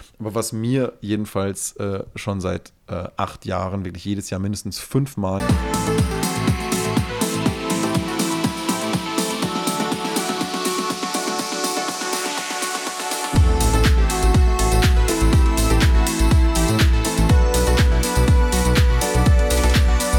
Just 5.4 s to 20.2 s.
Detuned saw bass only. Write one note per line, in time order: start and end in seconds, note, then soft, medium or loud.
5.74 5.83 A1 medium
5.87 5.95 A1 medium
6.11 6.19 A1 medium
6.36 6.44 A1 medium
6.72 6.81 A1 medium
6.85 6.93 A1 medium
7.09 7.18 A1 medium
7.34 7.42 A1 medium
7.70 7.79 A1 loud
7.83 7.91 A1 medium
8.08 8.16 A1 medium
8.33 8.40 A1 medium
8.69 8.78 A1 medium
8.82 8.90 A2 medium
9.06 9.14 A1 medium
9.31 9.39 A1 medium
9.67 9.76 D2 medium
9.80 9.88 D2 medium
10.05 10.13 D2 medium
10.29 10.37 D2 medium
10.66 10.74 D2 loud
10.78 10.86 D2 medium
11.03 11.11 D2 medium
11.27 11.36 D2 medium
11.64 11.73 D2 medium
11.77 11.85 D2 medium
12.01 12.09 D2 medium
12.26 12.34 D2 medium
12.62 12.71 D2 loud
12.75 12.83 D1 medium
13.00 13.08 D1 medium
13.24 13.32 D1 medium
13.61 13.69 A1 loud
13.74 13.81 A1 medium
13.98 14.06 A1 medium
14.23 14.31 A1 medium
14.59 14.68 A1 loud
14.72 14.80 A1 medium
14.96 15.04 A1 medium
15.21 15.29 A1 medium
15.57 15.66 A1 loud
15.70 15.78 A1 medium
15.95 16.03 A1 medium
16.20 16.27 A1 medium
16.56 16.65 A1 loud
16.69 16.77 A2 medium
16.93 17.01 A1 medium
17.18 17.26 A1 medium
17.54 17.63 B1 loud
17.67 17.75 B1 medium
17.92 18.00 B1 medium
18.16 18.24 B1 medium
18.52 18.61 B1 loud
18.65 18.73 B1 medium
18.90 18.98 B1 medium
19.14 19.22 B1 medium
19.51 19.59 B1 loud
19.64 19.72 B1 medium
19.88 19.96 B1 medium
20.13 20.19 B1 medium